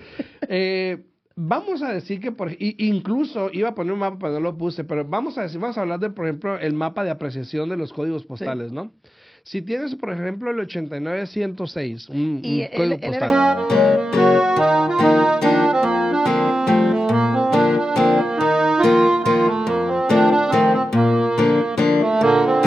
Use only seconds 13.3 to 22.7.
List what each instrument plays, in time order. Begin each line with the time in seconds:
13.30 steel-string acoustic guitar F#2, accordion C#4
13.56 accordion A#3
13.70 steel-string acoustic guitar C#3 F#3 A#3 C#4, accordion G#3
13.96 accordion A#3
14.13 steel-string acoustic guitar C#3 F#3 A#3 C#4, accordion F#4
14.56 steel-string acoustic guitar D#3, accordion D#4
14.88 accordion F4
14.99 steel-string acoustic guitar D#3 F3 A#3 D#4
15.03 accordion D#4
15.41 steel-string acoustic guitar D#3 F3 A#3 D#4, accordion D4
15.73 accordion C4
15.82 steel-string acoustic guitar F2, accordion A#3
16.12 accordion D4
16.24 steel-string acoustic guitar D3 F3 A#3 D4, accordion C4
16.67 steel-string acoustic guitar F3 G3 A3 C4
16.91 accordion A3
17.09 steel-string acoustic guitar A#2, accordion A#3
17.34 accordion C4
17.52 steel-string acoustic guitar D3 F3 A#3 D4, accordion D4
17.77 accordion D4
17.96 steel-string acoustic guitar D3 F3 A#3 D4, accordion C4
18.16 accordion A#3
18.37 steel-string acoustic guitar D#3, accordion D#4
18.79 accordion F4
18.83 steel-string acoustic guitar D#3 F3 A#3 D#4
19.24 steel-string acoustic guitar D#3 F3 A#3 D#4, accordion F4
19.46 accordion A3
19.66 steel-string acoustic guitar F2, accordion A#3
19.88 accordion C4
20.09 steel-string acoustic guitar D#3 F3 A3 C4, accordion D4
20.31 accordion D4
20.49 steel-string acoustic guitar D#3, accordion C4
20.53 steel-string acoustic guitar F3 A3 C4
20.74 accordion C4
20.93 steel-string acoustic guitar A#2, accordion A#3
21.38 steel-string acoustic guitar D3 F3 A#3 D4
21.78 steel-string acoustic guitar D3 F3 A#3 D4
22.01 accordion A3
22.21 steel-string acoustic guitar A#2, accordion D3 A#3
22.47 accordion C4
22.63 steel-string acoustic guitar F3